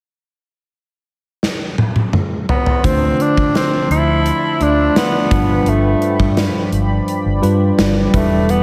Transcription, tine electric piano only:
2.83 3.86 D3 medium
2.83 3.74 A3 medium
2.83 3.74 D4 medium
2.83 3.74 F4 medium
2.83 3.74 C5 medium
4.60 5.28 A3 medium
4.60 5.28 D4 medium
4.60 5.28 F4 medium
4.60 5.29 D5 medium
5.30 6.33 G2 medium
5.30 6.44 G3 medium
5.30 6.44 D4 medium
5.30 6.44 F4 medium
5.30 6.45 B4 medium
7.42 8.10 G3 medium
7.42 8.10 D4 medium
7.42 8.10 F4 medium
7.42 8.10 B4 medium
8.13 8.62 E3 medium
8.13 8.62 G3 medium
8.13 8.62 D4 medium
8.13 8.62 E4 medium
8.13 8.62 B4 medium

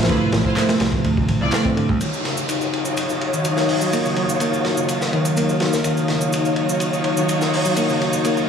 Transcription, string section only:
0.09 0.23 E4 medium
0.09 0.23 F4 medium
0.09 0.23 B4 loud
0.45 0.59 E4 medium
0.45 0.59 F4 medium
0.45 0.59 C5 loud
1.41 1.55 E4 medium
1.41 1.55 F4 medium
1.41 1.55 D5 loud
2.01 5.82 D#4 medium
2.01 5.82 F4 medium
2.01 5.82 F#4 medium
2.01 5.82 C#5 loud
5.85 8.49 D#4 medium
5.85 8.49 F4 medium
5.85 8.49 F#4 medium
5.85 8.49 C#5 medium

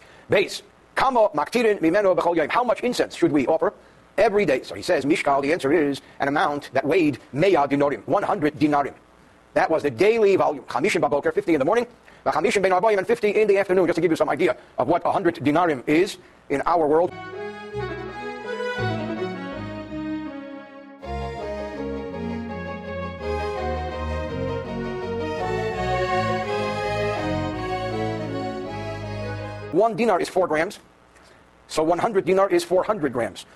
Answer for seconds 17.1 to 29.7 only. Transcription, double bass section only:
17.72 18.01 B1 medium
18.80 19.09 A1 medium
19.53 19.83 G#1 medium
19.90 20.20 C#2 soft
21.04 21.36 C#2 medium
21.40 21.72 C#2 medium
21.77 22.09 C#2 medium
22.13 22.45 F2 medium
22.50 22.81 F2 medium
22.86 23.17 F2 medium
23.22 23.54 D#2 medium
23.58 23.90 D#2 medium
23.94 24.26 D#2 medium
24.30 24.62 F#1 medium
24.67 24.98 F#1 medium
25.03 25.35 F#1 medium
25.40 25.73 A1 medium
25.75 26.10 B1 medium
26.11 26.46 A1 medium
26.47 26.82 G#1 medium
26.83 27.18 A1 medium
27.20 27.55 F#1 medium
27.56 28.63 A1 medium
28.67 29.62 G#1 medium

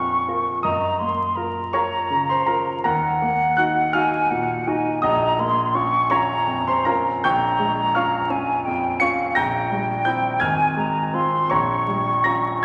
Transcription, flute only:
0.00 0.59 C#6 medium
0.64 1.01 A#5 soft
0.99 1.38 C6 soft
1.36 2.84 A#5 medium
2.86 3.95 F#5 medium
3.93 4.32 G#5 medium
4.30 4.69 F#5 medium
4.67 5.03 G#5 medium
5.03 5.41 A#5 medium
5.40 5.77 C6 medium
5.75 6.12 C#6 medium
6.11 6.96 A#5 medium
7.25 8.32 A#5 medium
8.31 8.67 G#5 medium
8.65 9.01 G5 medium
9.00 9.37 F5 medium
9.35 10.42 G5 medium
10.41 10.77 G#5 medium
10.78 11.16 A#5 medium
11.15 11.52 C6 medium
11.51 12.64 C#6 medium

